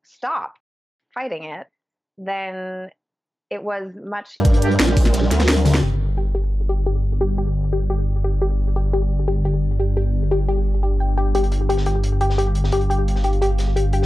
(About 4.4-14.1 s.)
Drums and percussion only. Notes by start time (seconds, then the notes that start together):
4.45 kick, closed hi-hat
4.54 closed hi-hat
4.62 closed hi-hat
4.71 closed hi-hat
4.79 snare, closed hi-hat
4.88 snare
4.97 kick, closed hi-hat, open hi-hat
5.05 snare, closed hi-hat
5.13 snare, closed hi-hat
5.23 snare
5.31 snare, closed hi-hat
5.40 snare, closed hi-hat
5.48 snare, closed hi-hat
5.57 closed hi-hat, high tom
5.65 snare, closed hi-hat, open hi-hat, mid tom
5.74 snare
11.35 closed hi-hat
11.44 closed hi-hat
11.52 closed hi-hat
11.70 closed hi-hat
11.78 snare
11.86 closed hi-hat
12.04 closed hi-hat
12.21 closed hi-hat
12.30 snare
12.39 closed hi-hat
12.55 closed hi-hat
12.64 snare
12.72 closed hi-hat
12.81 closed hi-hat
12.91 closed hi-hat
13.08 closed hi-hat
13.16 snare
13.24 closed hi-hat
13.33 closed hi-hat
13.42 closed hi-hat
13.58 snare, closed hi-hat
13.77 closed hi-hat
13.93 closed hi-hat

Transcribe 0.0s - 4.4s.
stopped fighting it, then it was much